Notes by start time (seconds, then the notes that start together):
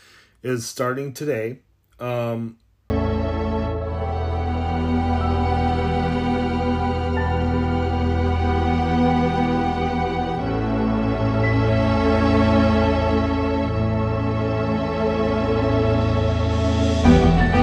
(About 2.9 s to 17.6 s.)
Already playing: A1 E2 A2 C#4 A4 C#5 E5
3.85 E1 E2 B3 G4 B4 F#5 B5
4.52 F6
5.21 E6
7.15 E1 E2 B3 G4 B4 F#5 A5 A6
8.70 F#6
10.43 A1 E2 A2 C#4 A4 C#5 E5 C#6 E6
11.44 B6
13.74 A1 E2 A2 C#4 A4 C#5 E5, cymbal swell
14.62 C6
17.04 E1 E2 E3 G3 B3 G4 B4 F#5 E6 B6, impact
17.21 E2 B3 G4
17.37 E1 E2 B3 F#4 A6
17.52 E2 B3 G4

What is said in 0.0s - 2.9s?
is starting today. Um,